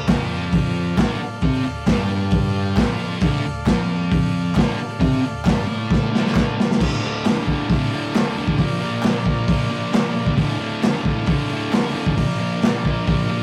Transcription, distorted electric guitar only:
0.08 0.97 F2 medium
0.08 0.98 F3 loud
0.97 1.18 D2 medium
0.97 1.20 D3 medium
1.19 muted distorted electric guitar stroke medium
1.42 1.64 C3 loud
1.42 1.64 C4 loud
1.64 1.83 D2 medium
1.87 2.76 G2 medium
1.87 2.77 G3 loud
2.77 3.21 F2 medium
2.77 3.22 F3 medium
3.22 3.44 D2 medium
3.22 3.44 D3 loud
3.46 3.63 D2 medium
3.68 4.55 F2 loud
3.68 4.55 F3 loud
4.55 4.76 D2 medium
4.55 4.77 D3 loud
4.77 muted distorted electric guitar stroke medium
4.99 5.22 C3 loud
4.99 5.22 C4 loud
5.22 5.41 D2 medium
5.44 5.66 G2 loud
5.44 5.67 G3 loud
5.66 6.11 A2 medium
5.66 6.11 A3 loud
6.12 6.56 D2 loud
6.12 6.56 D3 loud
6.57 6.79 G2 medium
6.57 6.79 G3 loud
6.79 7.02 D2 medium
6.79 7.02 A2 loud
6.79 7.04 D3 loud
7.02 7.24 D2 medium
7.02 7.24 A2 medium
7.02 7.26 D3 medium
7.25 7.48 D2 medium
7.25 7.47 A2 loud
7.25 7.49 D3 loud
7.48 7.69 D2 medium
7.48 7.69 A2 medium
7.48 7.71 D3 medium
7.69 7.91 D2 medium
7.69 7.92 A2 loud
7.69 7.93 D3 loud
7.92 8.15 D2 medium
7.92 8.15 A2 medium
7.92 8.17 D3 loud
8.16 8.36 D2 medium
8.16 8.36 A2 medium
8.16 8.38 D3 loud
8.36 8.58 D2 medium
8.36 8.58 A2 medium
8.36 8.60 D3 medium
8.58 8.79 A#2 medium
8.58 8.81 F3 loud
8.58 8.81 A#3 loud
8.80 9.01 A#2 medium
8.80 9.03 F3 medium
8.80 9.03 A#3 medium
9.03 9.24 A#2 medium
9.03 9.26 F3 medium
9.03 9.27 A#3 loud
9.25 9.47 A#2 medium
9.25 9.49 F3 medium
9.25 9.50 A#3 medium
9.48 9.68 A#2 medium
9.48 9.69 F3 medium
9.48 9.70 A#3 loud
9.69 9.91 A#2 loud
9.69 9.93 F3 medium
9.69 9.92 A#3 loud
9.92 10.12 A#2 medium
9.92 10.14 F3 loud
9.92 10.15 A#3 loud
10.13 10.35 A#2 medium
10.13 10.37 F3 medium
10.13 10.37 A#3 loud
10.36 10.58 D2 medium
10.36 10.59 A2 loud
10.36 10.60 D3 loud
10.58 10.81 D2 medium
10.58 10.80 A2 medium
10.58 10.83 D3 medium
10.81 11.02 D2 loud
10.81 11.02 A2 loud
10.81 11.03 D3 loud
11.02 11.27 D2 medium
11.02 11.27 A2 medium
11.02 11.28 D3 loud
11.27 11.50 D2 medium
11.27 11.50 A2 medium
11.27 11.52 D3 loud
11.50 11.71 D2 medium
11.50 11.71 A2 loud
11.50 11.72 D3 loud
11.71 11.91 D2 medium
11.71 11.92 A2 loud
11.71 11.94 D3 medium
11.92 12.14 D2 medium
11.92 12.15 A2 medium
11.92 12.16 D3 medium
12.15 12.36 A#2 loud
12.15 12.38 F3 loud
12.15 12.39 A#3 loud
12.38 12.59 A#2 medium
12.38 12.61 F3 medium
12.38 12.62 A#3 loud
12.60 12.82 A#2 loud
12.60 12.83 F3 loud
12.60 12.85 A#3 loud
12.84 13.06 A#2 medium
12.84 13.08 F3 medium
12.84 13.07 A#3 medium
13.07 13.29 A#2 medium
13.07 13.30 F3 loud
13.07 13.30 A#3 loud
13.30 13.43 A#2 medium
13.30 13.43 F3 loud
13.30 13.43 A#3 loud

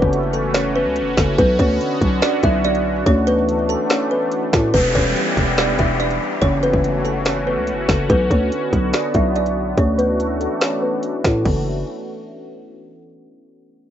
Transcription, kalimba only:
0.00 0.31 B3 medium
0.00 0.31 B4 medium
0.33 0.53 A4 medium
0.33 0.54 A5 medium
0.55 0.75 C#4 medium
0.55 0.74 C#5 medium
0.76 1.15 B3 medium
0.76 1.15 B4 medium
1.17 1.37 A4 medium
1.17 1.37 A5 medium
1.38 1.59 B3 medium
1.38 1.58 B4 loud
1.59 2.19 C#4 medium
1.59 2.18 C#5 medium
2.22 2.42 D4 medium
2.22 2.42 D5 medium
2.44 2.64 E4 medium
2.44 2.63 E5 medium
2.65 2.85 D4 medium
2.65 2.84 D5 medium
3.06 3.27 C#4 medium
3.06 3.26 C#5 loud
3.27 3.67 B3 medium
3.27 3.67 B4 loud
3.69 3.89 A4 medium
3.69 3.89 A5 medium
3.90 4.10 C#4 medium
3.90 4.10 C#5 medium
4.11 4.51 B3 medium
4.11 4.50 B4 medium
4.53 4.73 A4 medium
4.53 4.73 A5 medium
4.74 4.94 B3 medium
4.74 4.94 B4 loud
4.95 5.55 C#4 medium
4.95 5.54 C#5 medium
5.58 5.78 D4 medium
5.58 5.78 D5 medium
5.79 5.99 E4 medium
5.79 5.99 E5 medium
6.00 6.20 D4 medium
6.00 6.20 D5 medium
6.42 6.62 C#4 medium
6.42 6.61 C#5 loud
6.63 7.03 B3 medium
6.63 7.02 B4 medium
7.05 7.24 A4 medium
7.05 7.25 A5 medium
7.26 7.46 C#4 medium
7.26 7.46 C#5 medium
7.47 7.87 B3 medium
7.47 7.86 B4 medium
7.89 8.08 A4 medium
7.89 8.09 A5 medium
8.10 8.30 B3 medium
8.10 8.29 B4 loud
8.30 8.90 C#4 medium
8.30 8.90 C#5 medium
8.94 9.14 D4 medium
8.94 9.13 D5 medium
9.15 9.35 E4 medium
9.15 9.35 E5 medium
9.36 9.56 D4 medium
9.36 9.56 D5 medium
9.78 9.98 C#4 medium
9.78 9.97 C#5 loud
9.98 10.38 B3 medium
9.98 10.38 B4 loud
10.40 10.60 A4 medium
10.40 10.61 A5 medium
10.62 10.82 C#4 medium
10.62 10.81 C#5 medium
10.82 11.22 B3 medium
10.82 11.22 B4 medium
11.24 11.44 A4 medium
11.24 11.44 A5 medium
11.46 11.65 A5 medium

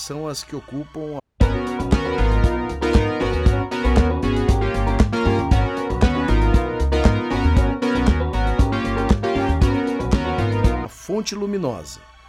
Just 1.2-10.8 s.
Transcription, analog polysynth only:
1.41 1.77 B3 medium
1.41 1.77 C#4 medium
1.41 1.77 F#4 medium
1.41 1.77 A#4 medium
1.92 2.16 B3 loud
1.92 2.18 C#4 medium
1.92 2.18 F#4 medium
1.92 2.18 A#4 loud
2.18 2.69 B3 medium
2.18 2.69 D#4 medium
2.18 2.69 F4 medium
2.18 2.24 G#4 medium
2.24 2.73 A#4 medium
2.82 3.18 B3 loud
2.82 3.18 D#4 loud
2.82 3.18 F4 medium
2.82 3.18 A#4 loud
3.20 3.61 B3 medium
3.20 3.62 C#4 medium
3.20 3.62 F#4 medium
3.20 3.62 A#4 medium
3.71 4.07 B3 loud
3.71 4.07 C#4 medium
3.71 4.08 F#4 medium
3.71 4.08 A#4 medium
4.23 4.49 B3 medium
4.23 4.49 C#4 medium
4.23 4.49 F#4 medium
4.23 4.49 G#4 medium
4.61 4.97 A#3 medium
4.61 4.97 C#4 medium
4.61 4.97 F4 medium
4.61 4.97 G4 medium
5.12 5.39 A#3 loud
5.12 5.40 C#4 medium
5.12 5.40 F4 medium
5.12 5.40 A#4 loud
5.51 5.87 B3 medium
5.51 5.87 C#4 medium
5.51 5.87 F#4 medium
5.51 5.87 A#4 medium
6.02 6.27 B3 loud
6.02 6.28 C#4 medium
6.02 6.28 F#4 medium
6.02 6.28 B4 medium
6.28 6.79 B3 medium
6.28 6.79 D#4 medium
6.28 6.80 F4 medium
6.28 6.80 A#4 medium
6.92 7.28 B3 medium
6.92 7.28 D#4 medium
6.92 7.28 F4 medium
6.92 7.28 A#4 loud
7.30 7.72 B3 medium
7.30 7.72 C#4 medium
7.30 7.72 F#4 medium
7.30 7.72 A#4 loud
7.82 8.18 B3 loud
7.82 8.18 C#4 medium
7.82 8.18 F#4 medium
7.82 8.18 A#4 loud
8.33 8.59 B3 medium
8.33 8.59 C#4 medium
8.33 8.59 F#4 medium
8.33 8.59 A#4 medium
8.72 9.08 A#3 medium
8.72 9.08 C#4 medium
8.72 9.08 F4 medium
8.72 9.08 G4 loud
9.23 9.50 A#3 loud
9.23 9.50 C#4 medium
9.23 9.50 F4 medium
9.23 9.50 G4 loud
9.61 9.97 B3 medium
9.61 9.97 C#4 medium
9.61 9.97 F#4 medium
9.61 9.98 A#4 medium
10.13 10.37 B3 medium
10.13 10.39 C#4 medium
10.13 10.39 F#4 medium
10.13 10.38 A#4 loud
10.38 10.85 B3 medium
10.38 10.85 D#4 medium
10.38 10.85 F4 medium
10.38 10.85 A#4 medium

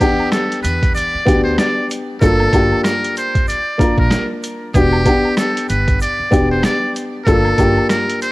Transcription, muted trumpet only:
0.00 0.28 G4 loud
0.31 0.60 A4 medium
0.63 0.92 B4 medium
0.95 1.42 D5 loud
1.43 1.56 C5 medium
1.59 1.87 D5 loud
2.21 2.81 A4 loud
2.84 3.13 A#4 medium
3.18 3.45 C5 medium
3.48 3.95 D5 loud
3.99 4.27 A#4 medium
4.75 5.34 G4 loud
5.37 5.66 A4 medium
5.69 5.98 B4 medium
6.02 6.48 D5 medium
6.51 6.63 C5 medium
6.65 6.93 D5 medium
7.25 7.85 A4 loud
7.90 8.18 A#4 medium
8.22 8.31 C5 medium

